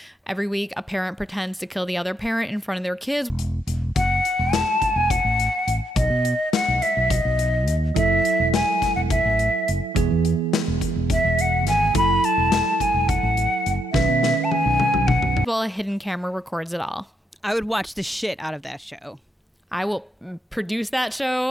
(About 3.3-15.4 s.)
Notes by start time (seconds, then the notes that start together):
Already playing: E1
3.39 closed hi-hat
3.67 E1, closed hi-hat
3.96 F#1 F#5, kick, closed hi-hat
4.25 closed hi-hat
4.39 E1
4.53 A5, snare, closed hi-hat
4.82 kick, closed hi-hat
4.95 E1 G#5
5.10 F#5, kick, closed hi-hat
5.24 A1
5.40 closed hi-hat
5.67 A1, closed hi-hat
5.96 B1 D#5, kick, closed hi-hat
6.10 B2
6.25 closed hi-hat
6.53 F#5, snare, closed hi-hat
6.68 B1
6.82 E5, closed hi-hat
6.97 B1
7.10 D#5, kick, closed hi-hat
7.25 B1
7.39 closed hi-hat
7.68 D#2, closed hi-hat
7.95 F#1 F#3 E4 A4 E5, kick, closed hi-hat
8.25 closed hi-hat
8.39 E1
8.53 G#5, snare, closed hi-hat
8.82 kick, snare, closed hi-hat
8.96 E1 F#5
9.10 E5, kick, closed hi-hat
9.25 A1
9.39 closed hi-hat
9.68 F#1, closed hi-hat
9.95 E1 E3 B3 G#4, kick, closed hi-hat
10.11 E2
10.25 closed hi-hat
10.53 snare, closed hi-hat
10.67 E1
10.81 kick, closed hi-hat
10.96 E1
11.10 E5, kick, closed hi-hat
11.24 E1
11.39 F#5, closed hi-hat
11.67 G#1 G#5, snare, closed hi-hat
11.94 F#1 F#3 E4 A4 B5, kick, closed hi-hat
12.24 A5, closed hi-hat
12.37 E1
12.52 snare, closed hi-hat
12.80 G#5, kick, closed hi-hat
12.94 E1
13.09 F#5, kick, closed hi-hat
13.23 A1
13.37 closed hi-hat
13.66 F#1, closed hi-hat
13.92 B1 D#3 C#4 B4 E5, kick, snare
14.09 B2
14.23 snare
14.44 A5
14.51 G#5, high tom
14.65 B1
14.80 mid tom
14.94 B1, mid tom
15.07 F#5, kick, mid tom
15.22 B1, mid tom
15.37 mid tom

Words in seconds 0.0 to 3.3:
Every week, a parent pretends to kill the other parent in front of their kids